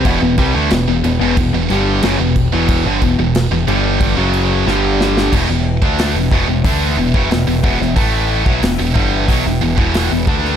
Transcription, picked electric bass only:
X:1
M:4/4
L:1/16
Q:1/4=91
K:Em
V:1 name="Picked electric bass" clef=bass
E,,, E,,, C,, D,, E,,, E,,, E,,, E,,, E,,, E,,, G,,,2 F,,, E,,,2 E,,,- | E,,, G,,, E,,, E,,,2 E,,, G,,,3 F,,,3 G,,,4 | E,,, E,,,2 D,,2 E,,, E,,, E,,, D,,2 E,,, F,,, E,,, E,,, E,,, E,,, | A,,,3 B,,, E,,, E,,, G,,,2 B,,, E,,, E,,, E,,,2 E,,, D,,2 |]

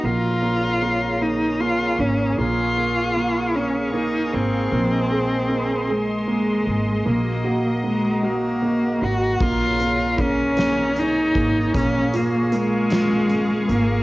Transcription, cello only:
X:1
M:6/8
L:1/8
Q:3/8=51
K:Bbm
V:1 name="Cello"
F3 E F D | F3 D E C- | C3 A,3 | B,2 A, B,2 G |
F2 D2 E2 | D B, A,3 B, |]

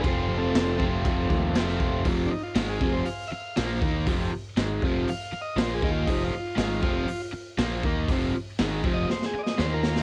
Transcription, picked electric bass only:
X:1
M:4/4
L:1/8
Q:1/4=119
K:Cdor
V:1 name="Picked electric bass" clef=bass
F,,, F,,, F,,, F,,, F,,, E,, F,,, F,,, | F,,, z _A,,, F,,, z2 B,,, E,, | F,,, z _A,,, F,,, z2 B,,, E,, | F,,, z _A,,, F,,, z2 B,,, E,, |
F,,, z _A,,, F,,, z2 E,,2 |]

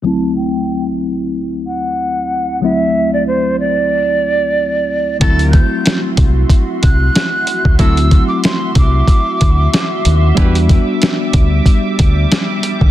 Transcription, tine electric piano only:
X:1
M:4/4
L:1/8
Q:"Swing 16ths" 1/4=93
K:Dmix
V:1 name="Tine electric piano"
[D,,F,A,CE]8 | [D,,F,A,CE]8 | [=F,^F,A,CE]8 | [F,A,CE]8 |
[G,B,DEF]8 |]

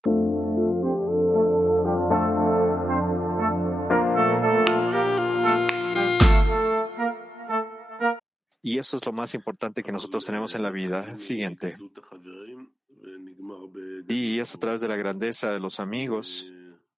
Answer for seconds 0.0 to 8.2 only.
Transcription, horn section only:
X:1
M:4/4
L:1/16
Q:1/4=117
K:F
V:1 name="Horn section"
[A,A]2 [A,A]3 z [Cc] z3 [A,A] z3 [G,G] z | [A,A]2 [A,A]3 z [Cc] z3 [A,A] z3 [B,B] z | [A,A]2 [A,A]3 z [B,B] z3 [A,A] z3 [G,G] z | [A,A]2 [A,A]3 z [B,B] z3 [A,A] z3 [B,B] z |]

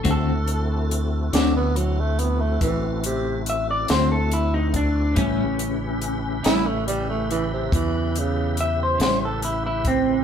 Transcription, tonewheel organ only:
X:1
M:12/8
L:1/8
Q:3/8=47
K:Amix
V:1 name="Tonewheel organ"
[A,=CEF]12 | [C,EGB]12 |]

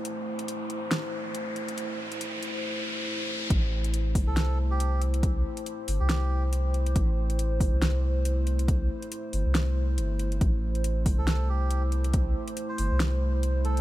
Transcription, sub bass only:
X:1
M:4/4
L:1/16
Q:"Swing 16ths" 1/4=139
K:Am
V:1 name="Sub bass" clef=bass
z16 | z16 | A,,,6 G,,, C,,8- C,,- | C,,2 z4 G,,, C,,8- C,, |
A,,,6 G,,, C,,8- C,,- | C,,2 z4 G,,, C,,4- C,, G,,,4 | A,,,6 G,,, C,,8- C,,- | C,,2 z4 G,,, C,,8- C,, |]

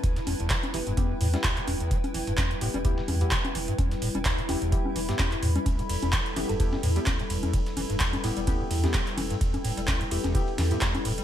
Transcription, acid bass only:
X:1
M:4/4
L:1/16
Q:"Swing 16ths" 1/4=128
K:Em
V:1 name="Acid bass" clef=bass
D,, E, E,, E,, G, z E, G,, E,, G,, A,, G, D,, E, E,, E,, | G, z E, G,, E,, G,, A,, G, D,, E, E,, E,, G, z E, G,, | E,, G,, A,, G, D,, E, E,, E,, G, z E, G,, E,, G,, A,, G, | D,, E, E,, E,, G, z E, G,, E,, G,, A,, G, D,, E, E,, E,, |
G, z E, G,, E,, G,, A,, G, D,, E, E,, E,, G, z E, G,, | E,, G,, A,, G, D,, E, E,, E,, G, z E, G,, E,, G,, A,, G, |]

